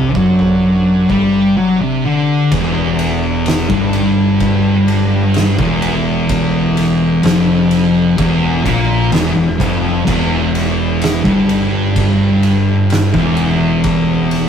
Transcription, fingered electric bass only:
0.15 F#2
1.10 G2
2.52 E1
3.70 G1
5.58 E1
7.23 F1
8.18 E1
8.66 A#1
9.12 E1
9.35 E1
9.60 F1
10.07 E1
11.25 G1
13.14 E1

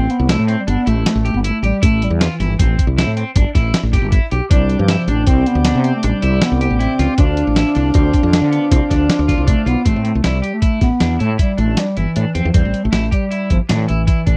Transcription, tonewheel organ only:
4.49 C3 D4 G4 D5
7.18 D3 C4 F4 D5

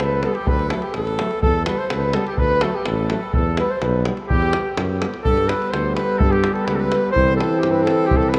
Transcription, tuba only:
0.00 C#2
0.47 D2
0.94 A1
1.43 E2
1.91 C#2
2.38 D2
2.86 A1
3.35 E2
3.82 B1
4.29 E2
4.77 F#2
5.26 G2
5.73 D2
6.21 G2
6.68 C#2
7.16 C2
7.63 G2
8.11 C2

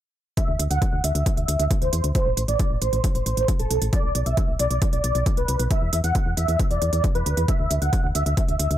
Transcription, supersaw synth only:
0.37 E5
0.71 F#5
1.04 E5
1.37 E5
1.82 C5
2.15 C5
2.48 D5
2.82 C5
3.15 C5
3.59 A4
3.93 D5
4.26 E5
4.59 D5
4.93 D5
5.37 B4
5.71 E5
6.04 F#5
6.37 E5
6.71 D5
7.15 B4
7.48 E5
7.82 F#5
8.15 E5
8.48 E5

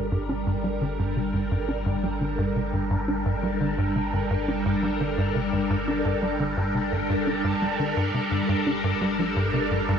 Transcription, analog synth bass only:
0.12 G2
0.29 D4
0.47 G2
0.64 G3
0.81 D3
0.99 G2
1.16 C3
1.34 G2
1.51 G2
1.69 D4
1.86 G2
2.04 G3
2.21 D3
2.38 G2
2.56 C3
2.73 G2
2.91 G2
3.08 D4
3.26 G2
3.43 G3
3.61 D3
3.78 G2
3.96 C3
4.13 G2
4.31 G2
4.48 D4
4.66 G2
4.83 G3
5.01 D3
5.18 G2
5.35 C3
5.53 G2
5.70 G2
5.88 D4
6.05 G2
6.22 G3
6.40 D3
6.57 G2
6.75 C3
6.92 G2
7.10 G2
7.27 D4
7.44 G2
7.62 G3
7.79 D3
7.97 G2
8.14 C3
8.31 G2
8.49 G2
8.67 D4
8.84 G2
9.01 G3
9.19 F3
9.36 G2
9.54 C3
9.71 G2
9.89 G2

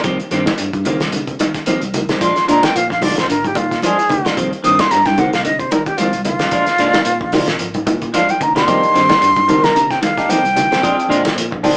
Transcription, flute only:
2.23 C6
2.50 A#5
2.65 G5
2.76 F5
2.92 F5
3.03 D5
3.19 C5
3.30 A#4
3.47 G4
3.57 F4
3.85 G#4
4.65 D#6
4.80 C6
4.91 A#5
5.06 G5
5.19 F#5
5.33 F5
5.45 D#5
5.59 C5
5.71 A#4
5.86 G4
5.97 F4
6.25 F4
8.15 F5
8.31 G5
8.43 A#5
8.56 C6
9.64 A#5
9.91 G5
10.03 F5
10.30 G5

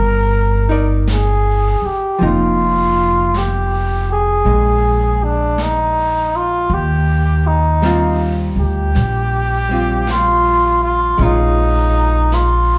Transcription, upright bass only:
Already playing: G1
1.82 muted upright bass stroke
2.21 F1
4.45 A#1
6.70 D#2
8.56 D2
8.95 A#1
11.19 A#1

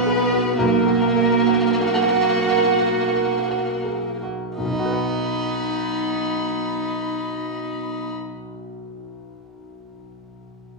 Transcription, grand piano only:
Already playing: B1 F#4 B4
0.06 G#4
0.33 F#4
0.58 B1
0.86 F#4
1.16 A#4
1.47 F#4
1.80 A#4
2.11 F#4
2.47 A#4
2.80 F#4
3.13 A#4
3.49 F#4
3.84 G#4
4.22 F#4
4.58 B1
4.65 B2
4.71 D#4
4.79 F#4
4.86 B4
4.93 F#5

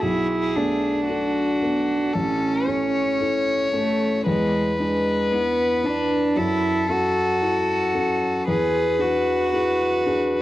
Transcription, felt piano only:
0.02 B1
0.56 A3 B3
1.09 D4 A4
1.62 B3 A4
2.15 A1
2.67 C#4 A4
3.20 E4 A4
3.73 C#4 A4
4.26 E2
4.80 D4 B4
5.32 E4 B4
5.84 D4 B4
6.36 F#2
6.89 C#4 A4
7.42 E4 A4
7.94 C#4 A4
8.48 E2
8.99 D4 G#4
9.53 E4 G#4
10.06 D4 G#4

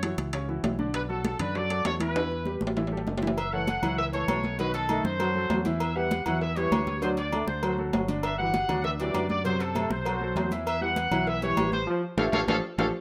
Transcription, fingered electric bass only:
Already playing: F#2
0.18 C#2
0.63 B1
1.39 F#2
1.85 E2
2.61 A1
3.07 F#1
3.82 C#2
4.28 B1
5.04 F#2
5.50 E2
6.26 E2
6.71 D2
7.47 D2
7.93 G1
8.69 D2
9.14 F#2
9.90 B1
10.35 E2
11.11 B1
11.57 A1
12.17 A1
12.32 A1
12.47 A1
12.78 A1

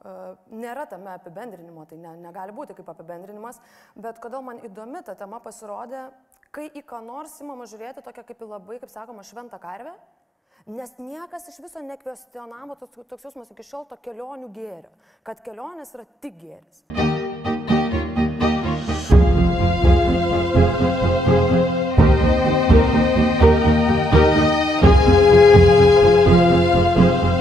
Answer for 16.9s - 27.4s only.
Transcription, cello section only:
16.98 D#2
17.46 D#2
17.69 D#2
17.93 D#2
18.17 D#2
18.41 D#2
18.64 D#2
18.89 D#2
19.12 F2
19.36 F2
19.60 F2
19.83 F2
20.07 F2
20.31 F2
20.55 F2
20.79 F2
21.03 F2
21.27 F2
21.50 F2
21.98 D#2
22.21 D#2
22.45 D#2
22.69 D#2
22.93 D#2
23.17 D#2
23.41 D#2
23.65 D#2
23.88 D#2
24.12 D#2
24.36 D#2
24.84 F2
25.07 F2
25.31 F2
25.55 F2
25.79 F2
26.03 F2
26.27 F2
26.51 F2
26.75 F2
26.98 F2
27.22 F2

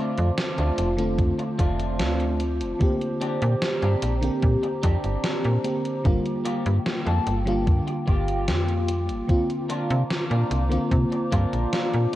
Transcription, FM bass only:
0.18 F2
0.58 D2
0.78 F1
1.19 F2
1.59 F1
2.00 D2
2.61 F1
3.42 A#2
3.82 G2
4.03 A#1
4.43 A#2
4.83 F2
5.04 G1
5.45 A#2
6.05 G1
6.66 G2
7.07 F2
7.27 G1
7.67 G2
8.08 G1
8.48 F2
9.10 G1
9.91 C3
10.31 A#2
10.51 C2
10.92 C3
11.32 G2
11.53 A#1
11.94 A#2

